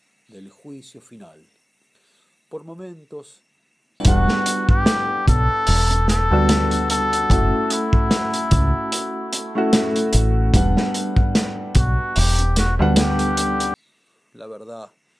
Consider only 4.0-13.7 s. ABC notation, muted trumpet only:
X:1
M:4/4
L:1/16
Q:"Swing 16ths" 1/4=74
K:Edor
V:1 name="Muted trumpet"
F3 G3 A4 A4 A2- | A2 E12 z2 | z6 F2 G2 F2 G4 |]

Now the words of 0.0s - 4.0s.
del juicio final. Por momentos,